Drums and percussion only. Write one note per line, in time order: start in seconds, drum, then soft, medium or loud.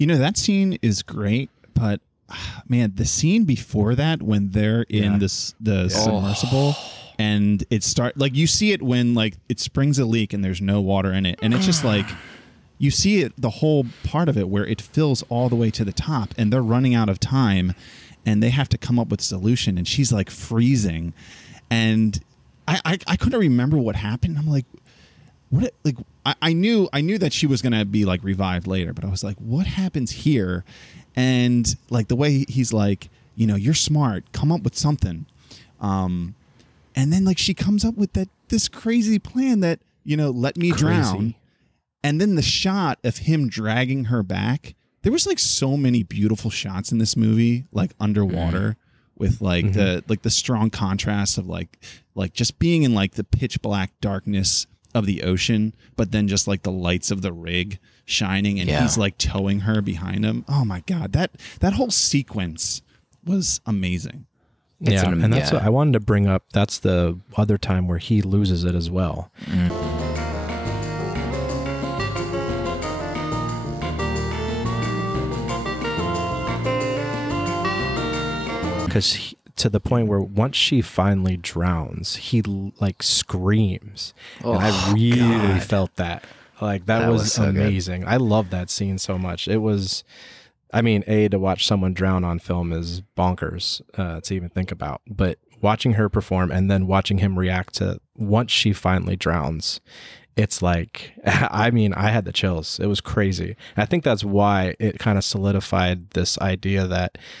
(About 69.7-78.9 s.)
69.82 high conga medium
69.82 high timbale medium
69.82 short guiro medium
69.82 maracas soft
69.99 high conga medium
69.99 high timbale medium
69.99 short guiro medium
69.99 maracas medium
70.15 high conga soft
70.15 high timbale medium
70.15 long guiro medium
70.15 claves medium
70.15 maracas medium
70.33 high conga soft
70.33 maracas soft
70.49 high conga medium
70.49 high timbale medium
70.49 short guiro medium
70.49 claves medium
70.49 maracas soft
70.65 high conga soft
70.65 short guiro medium
70.65 maracas medium
70.82 high conga soft
70.82 high timbale medium
70.82 long guiro medium
70.82 maracas medium
70.99 high conga soft
70.99 maracas soft
71.15 high conga medium
71.15 high timbale medium
71.15 low timbale medium
71.15 short guiro medium
71.15 claves medium
71.15 maracas soft
71.32 high conga medium
71.32 short guiro medium
71.32 maracas medium
71.49 high conga soft
71.49 high timbale medium
71.49 long guiro medium
71.49 maracas medium
71.66 high conga soft
71.66 high timbale medium
71.66 claves medium
71.82 high conga medium
71.82 short guiro medium
71.82 maracas soft
71.98 high conga soft
71.98 high timbale medium
71.98 short guiro medium
71.98 maracas medium
72.15 high conga soft
72.15 low conga medium
72.15 high timbale medium
72.15 long guiro medium
72.15 claves medium
72.15 maracas medium
72.33 high conga soft
72.33 low conga medium
72.33 maracas soft
72.49 high conga medium
72.49 high timbale medium
72.49 low timbale medium
72.49 short guiro medium
72.49 maracas soft
72.65 high conga medium
72.65 high timbale medium
72.65 short guiro medium
72.65 maracas medium
72.82 high conga soft
72.82 high timbale medium
72.82 long guiro medium
72.82 claves medium
72.82 maracas medium
72.99 high conga soft
72.99 maracas soft
73.15 high conga medium
73.15 high timbale medium
73.15 short guiro medium
73.15 claves medium
73.15 maracas soft
73.32 high conga soft
73.32 short guiro medium
73.32 maracas medium
73.49 high conga soft
73.49 high timbale medium
73.49 long guiro medium
73.49 maracas medium
73.66 high conga soft
73.66 maracas soft
73.82 high conga medium
73.82 high timbale medium
73.82 low timbale medium
73.82 short guiro medium
73.82 claves medium
73.82 maracas soft
73.99 high conga medium
73.99 short guiro medium
73.99 maracas medium
74.15 high conga soft
74.15 high timbale medium
74.15 long guiro medium
74.15 maracas medium
74.31 high conga soft
74.31 high timbale medium
74.31 claves medium
74.31 maracas soft
74.48 high conga medium
74.48 short guiro medium
74.48 maracas soft
74.65 high conga soft
74.65 high timbale medium
74.65 short guiro medium
74.65 maracas medium
74.82 high conga soft
74.82 low conga medium
74.82 high timbale medium
74.82 long guiro medium
74.82 claves medium
74.82 maracas medium
74.99 high conga soft
74.99 low conga medium
74.99 maracas soft
75.15 high conga medium
75.15 high timbale medium
75.15 low timbale medium
75.15 short guiro medium
75.15 maracas soft
75.31 high timbale medium
75.31 short guiro medium
75.31 maracas medium
75.48 high conga soft
75.48 high timbale medium
75.48 claves medium
75.48 maracas medium
75.65 high conga soft
75.81 high conga medium
75.81 high timbale medium
75.81 short guiro medium
75.81 claves medium
75.81 maracas soft
75.97 high conga soft
75.97 short guiro medium
75.97 maracas medium
76.13 high conga soft
76.13 high timbale medium
76.13 long guiro medium
76.13 maracas medium
76.31 high conga soft
76.31 maracas soft
76.47 high conga medium
76.47 high timbale medium
76.47 low timbale medium
76.47 short guiro medium
76.47 claves medium
76.47 maracas soft
76.64 short guiro medium
76.64 maracas medium
76.80 high timbale medium
76.80 long guiro medium
76.80 maracas medium
76.97 high conga soft
76.97 high timbale medium
76.97 claves medium
76.97 maracas soft
77.13 high conga loud
77.13 short guiro medium
77.13 maracas soft
77.30 high conga soft
77.30 high timbale medium
77.30 short guiro medium
77.30 maracas medium
77.46 high conga soft
77.46 low conga medium
77.46 high timbale medium
77.46 claves medium
77.46 maracas medium
77.63 high conga soft
77.63 low conga medium
77.63 maracas soft
77.79 high conga medium
77.79 high timbale medium
77.79 low timbale medium
77.79 short guiro medium
77.79 maracas soft
77.96 high timbale medium
77.96 short guiro medium
77.96 maracas medium
78.13 high conga soft
78.13 high timbale medium
78.13 long guiro medium
78.13 claves medium
78.13 maracas medium
78.30 high conga soft
78.30 maracas soft
78.46 high conga medium
78.46 high timbale medium
78.46 short guiro medium
78.46 claves medium
78.46 maracas soft
78.63 high conga soft
78.63 high timbale medium
78.63 short guiro medium
78.63 maracas medium
78.79 high conga soft
78.79 maracas medium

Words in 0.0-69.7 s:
You know that scene is great, but ah, man, the scene before that when they're in this the submersible and it start like you see it when like it springs a leak and there's no water in it, and it's just like you see it the whole part of it where it fills all the way to the top, and they're running out of time, and they have to come up with a solution, and she's like freezing, and I I, I couldn't remember what happened. I'm like, what it- like I, I knew I knew that she was gonna be like revived later, but I was like, what happens here? And like the way he's like, you know, you're smart, come up with something. Um and then like she comes up with that this crazy plan that, you know, let me drown. And then the shot of him dragging her back. There was like so many beautiful shots in this movie, like underwater, with like the like the strong contrast of like like just being in like the pitch black darkness of the ocean, but then just like the lights of the rig shining and Yeah. he's like towing her behind him. Oh my god, that that whole sequence was amazing. It's yeah, an- and that's yeah. what I wanted to bring up. That's the other time where he loses it as well, Mm.